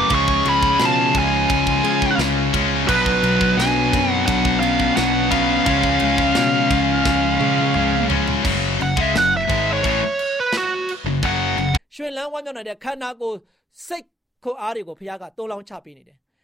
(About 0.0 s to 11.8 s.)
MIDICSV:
0, 0, Header, 1, 8, 480
1, 0, Start_track
1, 0, Tempo, 695249
1, 77, Time_signature, 4, 2, 24, 8
1, 8132, End_track
2, 0, Start_track
2, 0, Title_t, "Lead electric guitar"
2, 0, Program_c, 0, 29
2, 0, Note_on_c, 0, 86, 104
2, 93, Note_off_c, 0, 86, 0
2, 101, Note_on_c, 0, 85, 105
2, 335, Note_off_c, 0, 85, 0
2, 338, Note_on_c, 0, 83, 93
2, 574, Note_off_c, 0, 83, 0
2, 589, Note_on_c, 0, 81, 97
2, 816, Note_off_c, 0, 81, 0
2, 818, Note_on_c, 0, 80, 99
2, 1500, Note_off_c, 0, 80, 0
2, 1992, Note_on_c, 0, 71, 97
2, 2468, Note_on_c, 0, 80, 113
2, 2490, Note_off_c, 0, 71, 0
2, 2840, Note_off_c, 0, 80, 0
2, 2840, Note_on_c, 0, 78, 113
2, 2942, Note_off_c, 0, 78, 0
2, 2945, Note_on_c, 0, 78, 114
2, 3171, Note_off_c, 0, 78, 0
2, 3174, Note_on_c, 0, 77, 101
2, 3423, Note_off_c, 0, 77, 0
2, 3426, Note_on_c, 0, 78, 100
2, 3666, Note_off_c, 0, 78, 0
2, 3669, Note_on_c, 0, 77, 95
2, 5568, Note_off_c, 0, 77, 0
2, 6092, Note_on_c, 0, 78, 91
2, 6220, Note_off_c, 0, 78, 0
2, 6220, Note_on_c, 0, 76, 85
2, 6333, Note_off_c, 0, 76, 0
2, 6333, Note_on_c, 0, 78, 92
2, 6444, Note_off_c, 0, 78, 0
2, 6468, Note_on_c, 0, 76, 76
2, 6688, Note_off_c, 0, 76, 0
2, 6716, Note_on_c, 0, 73, 80
2, 7165, Note_off_c, 0, 73, 0
2, 7180, Note_on_c, 0, 71, 73
2, 7288, Note_off_c, 0, 71, 0
2, 7300, Note_on_c, 0, 66, 83
2, 7524, Note_off_c, 0, 66, 0
2, 7771, Note_on_c, 0, 78, 101
2, 8132, Note_off_c, 0, 78, 0
2, 8132, End_track
3, 0, Start_track
3, 0, Title_t, "Lead electric guitar"
3, 0, Program_c, 1, 29
3, 0, Note_on_c, 1, 71, 79
3, 80, Note_off_c, 1, 71, 0
3, 84, Note_on_c, 1, 68, 83
3, 304, Note_off_c, 1, 68, 0
3, 320, Note_on_c, 1, 68, 81
3, 542, Note_off_c, 1, 68, 0
3, 582, Note_on_c, 1, 65, 67
3, 794, Note_off_c, 1, 65, 0
3, 826, Note_on_c, 1, 65, 81
3, 1504, Note_off_c, 1, 65, 0
3, 1990, Note_on_c, 1, 54, 74
3, 2446, Note_off_c, 1, 54, 0
3, 2478, Note_on_c, 1, 62, 93
3, 2816, Note_off_c, 1, 62, 0
3, 2816, Note_on_c, 1, 60, 93
3, 2931, Note_off_c, 1, 60, 0
3, 2951, Note_on_c, 1, 62, 91
3, 3177, Note_off_c, 1, 62, 0
3, 3185, Note_on_c, 1, 61, 85
3, 3414, Note_off_c, 1, 61, 0
3, 3432, Note_on_c, 1, 62, 79
3, 3658, Note_off_c, 1, 62, 0
3, 3665, Note_on_c, 1, 61, 87
3, 5566, Note_off_c, 1, 61, 0
3, 8132, End_track
4, 0, Start_track
4, 0, Title_t, "Distorted electric guitar"
4, 0, Program_c, 2, 30
4, 0, Note_on_c, 2, 42, 63
4, 0, Note_on_c, 2, 61, 91
4, 73, Note_off_c, 2, 42, 0
4, 94, Note_off_c, 2, 61, 0
4, 1746, Note_on_c, 2, 61, 94
4, 1759, Note_on_c, 2, 56, 82
4, 1774, Note_on_c, 2, 49, 73
4, 1971, Note_off_c, 2, 49, 0
4, 1977, Note_off_c, 2, 61, 0
4, 1984, Note_off_c, 2, 56, 0
4, 3662, Note_on_c, 2, 59, 93
4, 3680, Note_on_c, 2, 54, 83
4, 3691, Note_on_c, 2, 47, 71
4, 3896, Note_off_c, 2, 59, 0
4, 3900, Note_off_c, 2, 47, 0
4, 3905, Note_off_c, 2, 54, 0
4, 5588, Note_on_c, 2, 61, 100
4, 5599, Note_on_c, 2, 56, 80
4, 5616, Note_on_c, 2, 49, 76
4, 5820, Note_off_c, 2, 61, 0
4, 5822, Note_off_c, 2, 49, 0
4, 5826, Note_off_c, 2, 56, 0
4, 8132, End_track
5, 0, Start_track
5, 0, Title_t, "Distorted electric guitar"
5, 0, Program_c, 3, 30
5, 0, Note_on_c, 3, 61, 87
5, 69, Note_off_c, 3, 61, 0
5, 80, Note_on_c, 3, 53, 90
5, 1264, Note_off_c, 3, 53, 0
5, 1278, Note_on_c, 3, 53, 69
5, 1503, Note_off_c, 3, 53, 0
5, 1523, Note_on_c, 3, 53, 78
5, 1986, Note_off_c, 3, 53, 0
5, 2004, Note_on_c, 3, 62, 107
5, 3183, Note_off_c, 3, 62, 0
5, 3192, Note_on_c, 3, 62, 92
5, 3421, Note_off_c, 3, 62, 0
5, 3442, Note_on_c, 3, 62, 92
5, 3906, Note_off_c, 3, 62, 0
5, 3915, Note_on_c, 3, 53, 108
5, 5104, Note_off_c, 3, 53, 0
5, 5114, Note_on_c, 3, 53, 78
5, 5343, Note_off_c, 3, 53, 0
5, 5354, Note_on_c, 3, 53, 90
5, 5823, Note_off_c, 3, 53, 0
5, 8132, End_track
6, 0, Start_track
6, 0, Title_t, "Distorted electric guitar"
6, 0, Program_c, 4, 30
6, 0, Note_on_c, 4, 54, 88
6, 0, Note_on_c, 4, 61, 88
6, 69, Note_off_c, 4, 54, 0
6, 70, Note_on_c, 4, 49, 78
6, 86, Note_on_c, 4, 56, 97
6, 96, Note_off_c, 4, 61, 0
6, 98, Note_on_c, 4, 61, 89
6, 1256, Note_off_c, 4, 61, 0
6, 1259, Note_off_c, 4, 49, 0
6, 1264, Note_on_c, 4, 61, 94
6, 1267, Note_off_c, 4, 56, 0
6, 1277, Note_on_c, 4, 56, 90
6, 1288, Note_on_c, 4, 49, 71
6, 1492, Note_off_c, 4, 49, 0
6, 1496, Note_off_c, 4, 61, 0
6, 1501, Note_on_c, 4, 49, 90
6, 1503, Note_off_c, 4, 56, 0
6, 1516, Note_on_c, 4, 56, 85
6, 1522, Note_on_c, 4, 61, 96
6, 1975, Note_off_c, 4, 49, 0
6, 1983, Note_off_c, 4, 56, 0
6, 1986, Note_off_c, 4, 61, 0
6, 1986, Note_on_c, 4, 47, 85
6, 1996, Note_on_c, 4, 54, 84
6, 2010, Note_on_c, 4, 59, 94
6, 3178, Note_off_c, 4, 47, 0
6, 3180, Note_off_c, 4, 59, 0
6, 3183, Note_off_c, 4, 54, 0
6, 3188, Note_on_c, 4, 59, 101
6, 3201, Note_on_c, 4, 54, 86
6, 3214, Note_on_c, 4, 47, 80
6, 3419, Note_off_c, 4, 59, 0
6, 3421, Note_off_c, 4, 47, 0
6, 3425, Note_off_c, 4, 54, 0
6, 3429, Note_on_c, 4, 47, 84
6, 3439, Note_on_c, 4, 54, 91
6, 3449, Note_on_c, 4, 59, 78
6, 3900, Note_off_c, 4, 47, 0
6, 3903, Note_on_c, 4, 49, 81
6, 3905, Note_off_c, 4, 54, 0
6, 3910, Note_off_c, 4, 59, 0
6, 3918, Note_on_c, 4, 56, 92
6, 3929, Note_on_c, 4, 61, 91
6, 5095, Note_off_c, 4, 61, 0
6, 5098, Note_off_c, 4, 49, 0
6, 5103, Note_on_c, 4, 61, 92
6, 5105, Note_off_c, 4, 56, 0
6, 5118, Note_on_c, 4, 56, 89
6, 5128, Note_on_c, 4, 49, 77
6, 5337, Note_off_c, 4, 61, 0
6, 5340, Note_off_c, 4, 49, 0
6, 5345, Note_off_c, 4, 56, 0
6, 5349, Note_on_c, 4, 49, 80
6, 5364, Note_on_c, 4, 56, 78
6, 5371, Note_on_c, 4, 61, 83
6, 5821, Note_off_c, 4, 49, 0
6, 5828, Note_off_c, 4, 56, 0
6, 5832, Note_off_c, 4, 61, 0
6, 5840, Note_on_c, 4, 42, 94
6, 5845, Note_on_c, 4, 49, 87
6, 5847, Note_on_c, 4, 54, 87
6, 6069, Note_off_c, 4, 49, 0
6, 6073, Note_off_c, 4, 42, 0
6, 6077, Note_off_c, 4, 54, 0
6, 6078, Note_on_c, 4, 49, 71
6, 6081, Note_on_c, 4, 42, 69
6, 6196, Note_off_c, 4, 49, 0
6, 6201, Note_off_c, 4, 42, 0
6, 6205, Note_on_c, 4, 49, 94
6, 6210, Note_on_c, 4, 56, 110
6, 6316, Note_off_c, 4, 49, 0
6, 6319, Note_off_c, 4, 56, 0
6, 6326, Note_on_c, 4, 42, 64
6, 6331, Note_on_c, 4, 49, 73
6, 6516, Note_off_c, 4, 42, 0
6, 6518, Note_off_c, 4, 49, 0
6, 6560, Note_on_c, 4, 44, 99
6, 6561, Note_on_c, 4, 51, 92
6, 6570, Note_on_c, 4, 56, 108
6, 6794, Note_off_c, 4, 44, 0
6, 6794, Note_off_c, 4, 51, 0
6, 6798, Note_on_c, 4, 45, 92
6, 6799, Note_off_c, 4, 56, 0
6, 6804, Note_on_c, 4, 52, 107
6, 6913, Note_off_c, 4, 45, 0
6, 6916, Note_off_c, 4, 52, 0
6, 7637, Note_on_c, 4, 42, 68
6, 7638, Note_on_c, 4, 49, 78
6, 7745, Note_off_c, 4, 42, 0
6, 7750, Note_off_c, 4, 49, 0
6, 7754, Note_on_c, 4, 42, 84
6, 7758, Note_on_c, 4, 49, 99
6, 7759, Note_on_c, 4, 54, 90
6, 7990, Note_off_c, 4, 42, 0
6, 7992, Note_off_c, 4, 49, 0
6, 7993, Note_off_c, 4, 54, 0
6, 7997, Note_on_c, 4, 42, 69
6, 8000, Note_on_c, 4, 49, 69
6, 8096, Note_off_c, 4, 49, 0
6, 8105, Note_on_c, 4, 49, 77
6, 8119, Note_off_c, 4, 42, 0
6, 8132, Note_off_c, 4, 49, 0
6, 8132, End_track
7, 0, Start_track
7, 0, Title_t, "Picked electric bass"
7, 0, Program_c, 5, 34
7, 72, Note_on_c, 5, 37, 96
7, 285, Note_off_c, 5, 37, 0
7, 316, Note_on_c, 5, 37, 100
7, 527, Note_off_c, 5, 37, 0
7, 556, Note_on_c, 5, 47, 98
7, 767, Note_off_c, 5, 47, 0
7, 792, Note_on_c, 5, 37, 98
7, 1005, Note_off_c, 5, 37, 0
7, 1034, Note_on_c, 5, 37, 99
7, 1246, Note_off_c, 5, 37, 0
7, 1269, Note_on_c, 5, 49, 86
7, 1483, Note_off_c, 5, 49, 0
7, 1508, Note_on_c, 5, 37, 108
7, 1723, Note_off_c, 5, 37, 0
7, 1755, Note_on_c, 5, 37, 96
7, 1967, Note_off_c, 5, 37, 0
7, 1992, Note_on_c, 5, 35, 91
7, 2205, Note_off_c, 5, 35, 0
7, 2230, Note_on_c, 5, 35, 97
7, 2444, Note_off_c, 5, 35, 0
7, 2468, Note_on_c, 5, 35, 96
7, 2683, Note_off_c, 5, 35, 0
7, 2714, Note_on_c, 5, 42, 89
7, 2927, Note_off_c, 5, 42, 0
7, 2953, Note_on_c, 5, 35, 97
7, 3377, Note_off_c, 5, 35, 0
7, 3437, Note_on_c, 5, 35, 94
7, 3859, Note_off_c, 5, 35, 0
7, 3910, Note_on_c, 5, 37, 100
7, 4125, Note_off_c, 5, 37, 0
7, 4161, Note_on_c, 5, 37, 94
7, 4371, Note_off_c, 5, 37, 0
7, 4400, Note_on_c, 5, 47, 84
7, 4611, Note_off_c, 5, 47, 0
7, 4629, Note_on_c, 5, 37, 100
7, 4844, Note_off_c, 5, 37, 0
7, 4869, Note_on_c, 5, 37, 93
7, 5084, Note_off_c, 5, 37, 0
7, 5112, Note_on_c, 5, 49, 83
7, 5326, Note_off_c, 5, 49, 0
7, 5354, Note_on_c, 5, 37, 95
7, 5568, Note_off_c, 5, 37, 0
7, 5594, Note_on_c, 5, 37, 88
7, 5808, Note_off_c, 5, 37, 0
7, 5832, Note_on_c, 5, 30, 92
7, 6060, Note_off_c, 5, 30, 0
7, 6082, Note_on_c, 5, 30, 85
7, 6193, Note_off_c, 5, 30, 0
7, 6198, Note_on_c, 5, 37, 104
7, 6309, Note_off_c, 5, 37, 0
7, 6313, Note_on_c, 5, 30, 81
7, 6540, Note_off_c, 5, 30, 0
7, 6554, Note_on_c, 5, 32, 90
7, 6781, Note_off_c, 5, 32, 0
7, 6797, Note_on_c, 5, 33, 88
7, 6911, Note_off_c, 5, 33, 0
7, 7625, Note_on_c, 5, 30, 86
7, 7744, Note_off_c, 5, 30, 0
7, 7753, Note_on_c, 5, 30, 95
7, 7980, Note_off_c, 5, 30, 0
7, 7989, Note_on_c, 5, 30, 82
7, 8102, Note_off_c, 5, 30, 0
7, 8107, Note_on_c, 5, 37, 103
7, 8132, Note_off_c, 5, 37, 0
7, 8132, End_track
8, 0, Start_track
8, 0, Title_t, "Drums"
8, 68, Note_on_c, 9, 51, 97
8, 72, Note_on_c, 9, 36, 112
8, 137, Note_off_c, 9, 51, 0
8, 141, Note_off_c, 9, 36, 0
8, 192, Note_on_c, 9, 36, 92
8, 262, Note_off_c, 9, 36, 0
8, 314, Note_on_c, 9, 51, 76
8, 383, Note_off_c, 9, 51, 0
8, 432, Note_on_c, 9, 36, 91
8, 501, Note_off_c, 9, 36, 0
8, 549, Note_on_c, 9, 38, 106
8, 549, Note_on_c, 9, 51, 100
8, 618, Note_off_c, 9, 38, 0
8, 618, Note_off_c, 9, 51, 0
8, 791, Note_on_c, 9, 51, 69
8, 793, Note_on_c, 9, 36, 101
8, 860, Note_off_c, 9, 51, 0
8, 862, Note_off_c, 9, 36, 0
8, 1034, Note_on_c, 9, 36, 125
8, 1036, Note_on_c, 9, 51, 95
8, 1103, Note_off_c, 9, 36, 0
8, 1105, Note_off_c, 9, 51, 0
8, 1152, Note_on_c, 9, 36, 93
8, 1221, Note_off_c, 9, 36, 0
8, 1274, Note_on_c, 9, 51, 72
8, 1343, Note_off_c, 9, 51, 0
8, 1395, Note_on_c, 9, 36, 89
8, 1464, Note_off_c, 9, 36, 0
8, 1515, Note_on_c, 9, 38, 103
8, 1515, Note_on_c, 9, 51, 100
8, 1584, Note_off_c, 9, 38, 0
8, 1584, Note_off_c, 9, 51, 0
8, 1753, Note_on_c, 9, 36, 92
8, 1755, Note_on_c, 9, 51, 94
8, 1822, Note_off_c, 9, 36, 0
8, 1824, Note_off_c, 9, 51, 0
8, 1993, Note_on_c, 9, 36, 105
8, 1996, Note_on_c, 9, 49, 105
8, 2063, Note_off_c, 9, 36, 0
8, 2065, Note_off_c, 9, 49, 0
8, 2113, Note_on_c, 9, 36, 96
8, 2182, Note_off_c, 9, 36, 0
8, 2234, Note_on_c, 9, 51, 77
8, 2303, Note_off_c, 9, 51, 0
8, 2353, Note_on_c, 9, 36, 101
8, 2422, Note_off_c, 9, 36, 0
8, 2483, Note_on_c, 9, 38, 109
8, 2483, Note_on_c, 9, 51, 108
8, 2552, Note_off_c, 9, 38, 0
8, 2552, Note_off_c, 9, 51, 0
8, 2716, Note_on_c, 9, 36, 91
8, 2719, Note_on_c, 9, 51, 86
8, 2785, Note_off_c, 9, 36, 0
8, 2788, Note_off_c, 9, 51, 0
8, 2953, Note_on_c, 9, 36, 118
8, 2958, Note_on_c, 9, 51, 101
8, 3022, Note_off_c, 9, 36, 0
8, 3027, Note_off_c, 9, 51, 0
8, 3073, Note_on_c, 9, 36, 98
8, 3142, Note_off_c, 9, 36, 0
8, 3193, Note_on_c, 9, 51, 87
8, 3262, Note_off_c, 9, 51, 0
8, 3311, Note_on_c, 9, 36, 84
8, 3380, Note_off_c, 9, 36, 0
8, 3430, Note_on_c, 9, 38, 105
8, 3430, Note_on_c, 9, 51, 104
8, 3500, Note_off_c, 9, 38, 0
8, 3500, Note_off_c, 9, 51, 0
8, 3668, Note_on_c, 9, 51, 83
8, 3671, Note_on_c, 9, 36, 92
8, 3737, Note_off_c, 9, 51, 0
8, 3740, Note_off_c, 9, 36, 0
8, 3909, Note_on_c, 9, 51, 101
8, 3910, Note_on_c, 9, 36, 115
8, 3978, Note_off_c, 9, 51, 0
8, 3979, Note_off_c, 9, 36, 0
8, 4028, Note_on_c, 9, 36, 90
8, 4097, Note_off_c, 9, 36, 0
8, 4141, Note_on_c, 9, 51, 82
8, 4210, Note_off_c, 9, 51, 0
8, 4268, Note_on_c, 9, 36, 93
8, 4337, Note_off_c, 9, 36, 0
8, 4385, Note_on_c, 9, 38, 123
8, 4385, Note_on_c, 9, 51, 105
8, 4454, Note_off_c, 9, 38, 0
8, 4454, Note_off_c, 9, 51, 0
8, 4629, Note_on_c, 9, 51, 80
8, 4630, Note_on_c, 9, 36, 95
8, 4698, Note_off_c, 9, 51, 0
8, 4699, Note_off_c, 9, 36, 0
8, 4870, Note_on_c, 9, 38, 67
8, 4871, Note_on_c, 9, 36, 107
8, 4939, Note_off_c, 9, 38, 0
8, 4940, Note_off_c, 9, 36, 0
8, 5113, Note_on_c, 9, 48, 78
8, 5182, Note_off_c, 9, 48, 0
8, 5233, Note_on_c, 9, 48, 63
8, 5302, Note_off_c, 9, 48, 0
8, 5345, Note_on_c, 9, 47, 78
8, 5414, Note_off_c, 9, 47, 0
8, 5591, Note_on_c, 9, 43, 113
8, 5660, Note_off_c, 9, 43, 0
8, 5713, Note_on_c, 9, 43, 105
8, 5783, Note_off_c, 9, 43, 0
8, 5832, Note_on_c, 9, 36, 106
8, 5834, Note_on_c, 9, 49, 74
8, 5834, Note_on_c, 9, 57, 108
8, 5901, Note_off_c, 9, 36, 0
8, 5903, Note_off_c, 9, 49, 0
8, 5903, Note_off_c, 9, 57, 0
8, 6081, Note_on_c, 9, 49, 61
8, 6150, Note_off_c, 9, 49, 0
8, 6193, Note_on_c, 9, 36, 113
8, 6262, Note_off_c, 9, 36, 0
8, 6321, Note_on_c, 9, 38, 108
8, 6321, Note_on_c, 9, 49, 78
8, 6390, Note_off_c, 9, 38, 0
8, 6390, Note_off_c, 9, 49, 0
8, 6556, Note_on_c, 9, 36, 109
8, 6562, Note_on_c, 9, 49, 61
8, 6625, Note_off_c, 9, 36, 0
8, 6631, Note_off_c, 9, 49, 0
8, 6795, Note_on_c, 9, 36, 96
8, 6800, Note_on_c, 9, 49, 84
8, 6864, Note_off_c, 9, 36, 0
8, 6869, Note_off_c, 9, 49, 0
8, 7035, Note_on_c, 9, 49, 70
8, 7104, Note_off_c, 9, 49, 0
8, 7267, Note_on_c, 9, 38, 105
8, 7267, Note_on_c, 9, 49, 70
8, 7336, Note_off_c, 9, 38, 0
8, 7336, Note_off_c, 9, 49, 0
8, 7516, Note_on_c, 9, 49, 65
8, 7585, Note_off_c, 9, 49, 0
8, 7751, Note_on_c, 9, 49, 81
8, 7752, Note_on_c, 9, 36, 98
8, 7820, Note_off_c, 9, 49, 0
8, 7821, Note_off_c, 9, 36, 0
8, 7994, Note_on_c, 9, 49, 57
8, 8063, Note_off_c, 9, 49, 0
8, 8110, Note_on_c, 9, 36, 121
8, 8132, Note_off_c, 9, 36, 0
8, 8132, End_track
0, 0, End_of_file